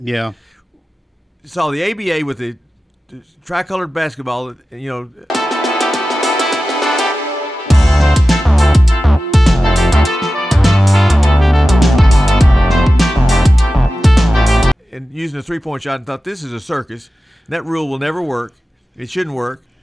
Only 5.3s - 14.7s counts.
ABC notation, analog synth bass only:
X:1
M:4/4
L:1/16
Q:"Swing 16ths" 1/4=102
K:Ddor
V:1 name="Analog synth bass" clef=bass
z6 z E,,,3 E,,,2 z4 | D,,3 z2 D,,2 z2 D,, z2 F,,,3 D,, | z3 G,,4 D,,4 B,,,2 G,,, G,,,2 | F,,,3 z2 F,,,2 z2 F,,, z2 A,,,3 F,,, |]